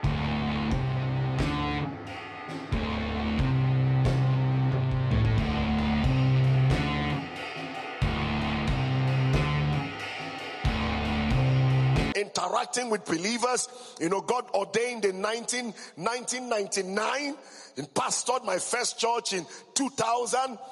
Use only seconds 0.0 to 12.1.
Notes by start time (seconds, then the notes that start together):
0.03 D1 D2, kick, crash
0.71 C2 C3, kick, crash
1.38 D2 D3, kick, snare, crash
2.06 crash
2.48 snare
2.72 D1 D2, kick, crash
3.39 C2 C3, kick, crash
4.05 C2 C3, kick, snare, crash
4.72 C2 C3, high tom
4.91 kick
5.11 A1 A2, mid tom
5.25 kick
5.37 D1 D2, kick, crash
5.78 crash
6.04 C2 C3, kick, crash
6.44 crash
6.70 D2 D3, kick, snare, crash
7.10 crash
7.36 crash
7.56 snare
7.74 crash
8.01 D1 D2, kick, crash
8.41 crash
8.67 C2 C3, kick, crash
9.07 crash
9.33 D2 D3, kick, snare, crash
9.72 crash
9.99 crash
10.20 snare
10.38 crash
10.64 D1 D2, kick, crash
11.05 crash
11.30 C2 C3, kick, crash
11.70 crash
11.95 D2 D3, kick, snare, crash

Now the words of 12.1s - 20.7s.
interacting with believers, you know, God ordained in 19, 1999 and pastored my first church in 2000